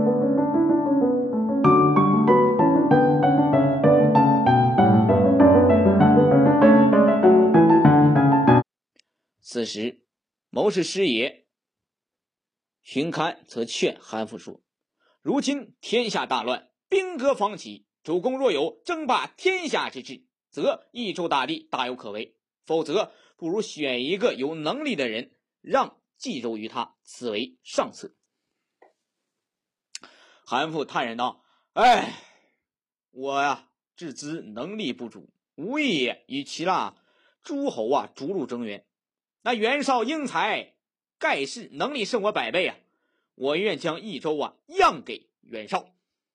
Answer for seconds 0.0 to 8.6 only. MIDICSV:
0, 0, Header, 1, 2, 480
1, 0, Start_track
1, 0, Key_signature, 2, "major"
1, 0, Tempo, 634249
1, 1253, Time_signature, 4, 2, 24, 8
1, 2205, Tempo, 617920
1, 6642, End_track
2, 0, Start_track
2, 0, Title_t, "Grand piano"
2, 0, Program_c, 0, 0
2, 0, Note_on_c, 0, 50, 67
2, 0, Note_on_c, 0, 74, 68
2, 45, Note_on_c, 0, 59, 57
2, 162, Note_off_c, 0, 59, 0
2, 163, Note_on_c, 0, 61, 54
2, 281, Note_off_c, 0, 61, 0
2, 284, Note_on_c, 0, 62, 56
2, 402, Note_off_c, 0, 62, 0
2, 407, Note_on_c, 0, 64, 55
2, 524, Note_off_c, 0, 64, 0
2, 524, Note_on_c, 0, 62, 55
2, 643, Note_off_c, 0, 62, 0
2, 649, Note_on_c, 0, 61, 57
2, 765, Note_on_c, 0, 59, 59
2, 767, Note_off_c, 0, 61, 0
2, 917, Note_off_c, 0, 59, 0
2, 980, Note_off_c, 0, 50, 0
2, 980, Note_off_c, 0, 74, 0
2, 1004, Note_on_c, 0, 57, 50
2, 1125, Note_on_c, 0, 61, 50
2, 1126, Note_off_c, 0, 57, 0
2, 1241, Note_on_c, 0, 54, 70
2, 1243, Note_on_c, 0, 50, 63
2, 1244, Note_on_c, 0, 86, 82
2, 1245, Note_off_c, 0, 61, 0
2, 1392, Note_off_c, 0, 54, 0
2, 1395, Note_off_c, 0, 86, 0
2, 1484, Note_on_c, 0, 55, 55
2, 1486, Note_on_c, 0, 85, 76
2, 1603, Note_off_c, 0, 55, 0
2, 1612, Note_on_c, 0, 57, 59
2, 1635, Note_off_c, 0, 85, 0
2, 1710, Note_off_c, 0, 50, 0
2, 1721, Note_on_c, 0, 54, 60
2, 1721, Note_on_c, 0, 83, 77
2, 1722, Note_on_c, 0, 59, 60
2, 1727, Note_off_c, 0, 57, 0
2, 1871, Note_off_c, 0, 54, 0
2, 1871, Note_off_c, 0, 59, 0
2, 1871, Note_off_c, 0, 83, 0
2, 1959, Note_on_c, 0, 52, 55
2, 1960, Note_on_c, 0, 61, 59
2, 1960, Note_on_c, 0, 81, 70
2, 2078, Note_off_c, 0, 61, 0
2, 2083, Note_on_c, 0, 62, 58
2, 2108, Note_off_c, 0, 52, 0
2, 2109, Note_off_c, 0, 81, 0
2, 2199, Note_off_c, 0, 62, 0
2, 2200, Note_on_c, 0, 50, 57
2, 2201, Note_on_c, 0, 59, 64
2, 2202, Note_on_c, 0, 79, 71
2, 2352, Note_off_c, 0, 59, 0
2, 2352, Note_off_c, 0, 79, 0
2, 2447, Note_on_c, 0, 61, 59
2, 2448, Note_on_c, 0, 78, 76
2, 2564, Note_off_c, 0, 61, 0
2, 2564, Note_on_c, 0, 62, 60
2, 2597, Note_off_c, 0, 78, 0
2, 2671, Note_off_c, 0, 50, 0
2, 2682, Note_off_c, 0, 62, 0
2, 2682, Note_on_c, 0, 61, 67
2, 2683, Note_on_c, 0, 49, 66
2, 2684, Note_on_c, 0, 76, 76
2, 2834, Note_off_c, 0, 49, 0
2, 2834, Note_off_c, 0, 61, 0
2, 2835, Note_off_c, 0, 76, 0
2, 2921, Note_on_c, 0, 74, 80
2, 2923, Note_on_c, 0, 50, 61
2, 2923, Note_on_c, 0, 59, 64
2, 3042, Note_on_c, 0, 57, 54
2, 3043, Note_off_c, 0, 59, 0
2, 3074, Note_off_c, 0, 74, 0
2, 3075, Note_off_c, 0, 50, 0
2, 3165, Note_on_c, 0, 81, 94
2, 3167, Note_on_c, 0, 49, 69
2, 3317, Note_off_c, 0, 81, 0
2, 3318, Note_off_c, 0, 49, 0
2, 3410, Note_on_c, 0, 47, 63
2, 3410, Note_on_c, 0, 79, 77
2, 3559, Note_off_c, 0, 47, 0
2, 3559, Note_off_c, 0, 79, 0
2, 3630, Note_off_c, 0, 57, 0
2, 3654, Note_on_c, 0, 55, 65
2, 3655, Note_on_c, 0, 45, 62
2, 3656, Note_on_c, 0, 78, 84
2, 3770, Note_off_c, 0, 55, 0
2, 3770, Note_on_c, 0, 57, 62
2, 3803, Note_off_c, 0, 45, 0
2, 3804, Note_off_c, 0, 78, 0
2, 3888, Note_off_c, 0, 57, 0
2, 3892, Note_on_c, 0, 59, 60
2, 3893, Note_on_c, 0, 76, 67
2, 3896, Note_on_c, 0, 43, 65
2, 4009, Note_off_c, 0, 59, 0
2, 4012, Note_on_c, 0, 61, 63
2, 4042, Note_off_c, 0, 76, 0
2, 4044, Note_off_c, 0, 43, 0
2, 4129, Note_off_c, 0, 61, 0
2, 4133, Note_on_c, 0, 42, 71
2, 4133, Note_on_c, 0, 62, 66
2, 4134, Note_on_c, 0, 74, 79
2, 4249, Note_off_c, 0, 62, 0
2, 4249, Note_on_c, 0, 59, 75
2, 4282, Note_off_c, 0, 74, 0
2, 4365, Note_on_c, 0, 57, 64
2, 4365, Note_on_c, 0, 76, 81
2, 4366, Note_off_c, 0, 59, 0
2, 4484, Note_off_c, 0, 57, 0
2, 4489, Note_on_c, 0, 55, 68
2, 4515, Note_off_c, 0, 76, 0
2, 4596, Note_off_c, 0, 42, 0
2, 4601, Note_on_c, 0, 50, 73
2, 4604, Note_on_c, 0, 57, 69
2, 4606, Note_off_c, 0, 55, 0
2, 4606, Note_on_c, 0, 78, 80
2, 4722, Note_off_c, 0, 57, 0
2, 4726, Note_on_c, 0, 59, 68
2, 4751, Note_off_c, 0, 50, 0
2, 4843, Note_off_c, 0, 59, 0
2, 4844, Note_on_c, 0, 49, 78
2, 4846, Note_on_c, 0, 61, 70
2, 4958, Note_on_c, 0, 62, 74
2, 4962, Note_off_c, 0, 61, 0
2, 4992, Note_off_c, 0, 49, 0
2, 5068, Note_off_c, 0, 78, 0
2, 5077, Note_off_c, 0, 62, 0
2, 5080, Note_on_c, 0, 57, 97
2, 5081, Note_on_c, 0, 61, 75
2, 5083, Note_on_c, 0, 73, 78
2, 5229, Note_off_c, 0, 57, 0
2, 5231, Note_off_c, 0, 73, 0
2, 5321, Note_on_c, 0, 56, 91
2, 5323, Note_on_c, 0, 74, 72
2, 5439, Note_off_c, 0, 74, 0
2, 5439, Note_on_c, 0, 76, 75
2, 5469, Note_off_c, 0, 56, 0
2, 5545, Note_off_c, 0, 61, 0
2, 5555, Note_on_c, 0, 57, 66
2, 5556, Note_off_c, 0, 76, 0
2, 5557, Note_on_c, 0, 78, 66
2, 5558, Note_on_c, 0, 54, 90
2, 5706, Note_off_c, 0, 78, 0
2, 5707, Note_off_c, 0, 54, 0
2, 5799, Note_on_c, 0, 80, 68
2, 5801, Note_on_c, 0, 52, 87
2, 5915, Note_off_c, 0, 80, 0
2, 5919, Note_on_c, 0, 81, 74
2, 5948, Note_off_c, 0, 52, 0
2, 6035, Note_off_c, 0, 81, 0
2, 6036, Note_on_c, 0, 50, 96
2, 6037, Note_on_c, 0, 78, 69
2, 6186, Note_off_c, 0, 50, 0
2, 6187, Note_off_c, 0, 78, 0
2, 6275, Note_on_c, 0, 49, 86
2, 6279, Note_on_c, 0, 80, 65
2, 6396, Note_off_c, 0, 80, 0
2, 6404, Note_on_c, 0, 81, 70
2, 6426, Note_off_c, 0, 49, 0
2, 6489, Note_off_c, 0, 57, 0
2, 6519, Note_off_c, 0, 81, 0
2, 6524, Note_on_c, 0, 62, 74
2, 6524, Note_on_c, 0, 80, 81
2, 6525, Note_on_c, 0, 47, 92
2, 6642, Note_off_c, 0, 47, 0
2, 6642, Note_off_c, 0, 62, 0
2, 6642, Note_off_c, 0, 80, 0
2, 6642, End_track
0, 0, End_of_file